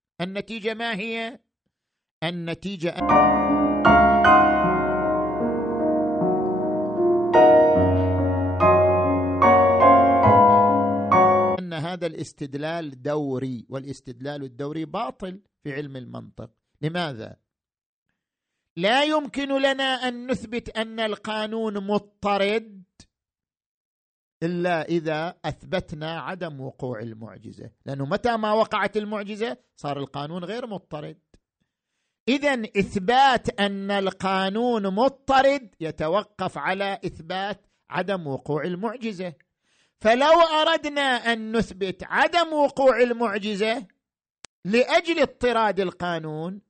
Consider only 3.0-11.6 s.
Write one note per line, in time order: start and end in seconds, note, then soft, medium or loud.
3.00 3.83 C#2 soft
3.00 3.33 D4 soft
3.00 3.89 C5 medium
3.00 3.86 F5 medium
3.00 3.88 G#5 medium
3.00 3.89 C6 medium
3.09 3.71 G#3 soft
3.09 3.83 D5 medium
3.09 3.83 F#5 medium
3.09 3.83 A#5 medium
3.09 3.86 D6 medium
3.48 3.87 D4 soft
3.85 7.72 C#2 soft
3.85 4.23 F5 medium
3.85 4.22 A#5 medium
3.85 4.22 C#6 medium
3.85 4.25 F6 medium
4.24 4.87 D#4 soft
4.24 6.92 F#5 medium
4.24 6.92 C6 medium
4.24 6.92 D#6 medium
4.24 6.96 F#6 medium
4.64 5.25 F#3 soft
5.03 5.64 D#4 soft
5.40 6.03 A#3 soft
5.80 6.42 D#4 soft
6.21 6.82 F#3 soft
6.58 7.20 D#4 soft
6.97 7.36 F4 soft
7.34 7.76 D#4 soft
7.34 8.58 A#4 medium
7.34 8.58 D#5 medium
7.34 8.58 F#5 medium
7.34 8.62 A#5 medium
7.75 10.20 F#2 medium
8.18 8.87 C#4 soft
8.60 9.27 F#3 soft
8.60 9.39 D#5 medium
8.60 9.39 G#5 medium
8.60 9.38 C6 medium
8.60 9.42 D#6 medium
9.04 9.68 C#4 soft
9.42 10.08 A#3 soft
9.42 9.80 C#5 medium
9.42 9.80 F#5 medium
9.42 9.80 A#5 medium
9.42 9.82 C#6 medium
9.80 10.24 C#4 soft
9.80 10.20 C5 soft
9.80 10.21 F5 medium
9.80 10.20 G#5 medium
9.80 10.22 C6 medium
10.23 11.57 G#2 soft
10.23 11.08 B4 soft
10.23 11.08 F5 soft
10.23 11.08 G#5 medium
10.23 11.12 B5 medium
10.68 11.41 C#4 soft
11.12 11.57 F#3 soft
11.12 11.57 C#5 soft
11.12 11.57 F#5 soft
11.12 11.57 A#5 soft
11.12 11.57 C#6 medium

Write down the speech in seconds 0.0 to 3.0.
النتيجة ما هي؟ النتيجة